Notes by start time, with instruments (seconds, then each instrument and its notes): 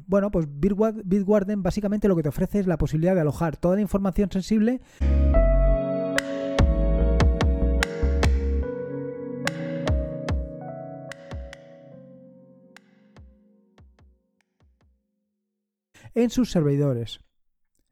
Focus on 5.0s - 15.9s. Already playing: analog synth bass C#2, ambient pad C#3 B3 C#4 D#5, tine electric piano B3 D#4 E4 D#5
5.34 analog synth bass F#1, ambient pad F#3 G#4 A#4 C#5, tine electric piano E5
6.16 tine electric piano C#5, finger snap
6.58 analog synth bass G#1, tine electric piano E3 G#3 A#3 D#4, kick
6.98 analog synth bass A#1, tine electric piano A#4
7.20 kick
7.41 kick
7.61 analog synth bass B1
7.80 tine electric piano A#4, finger snap
8.02 analog synth bass C#2
8.23 analog synth bass C#2, ambient pad C#3 B3, finger snap, kick
8.63 tine electric piano B4
9.45 tine electric piano E3 B3 D#4 C#5, finger snap
9.86 tine electric piano D#5, kick
10.29 kick
10.61 tine electric piano F#5
10.68 tine electric piano E5
11.09 tine electric piano C#5, finger snap
11.31 kick
11.53 finger snap
11.92 tine electric piano F#3 A#3 C4 C5, ambient pad G#3 F#4 A#4 C5
12.76 finger snap
13.16 kick
13.78 kick
13.99 kick
14.41 finger snap
14.60 kick
14.81 kick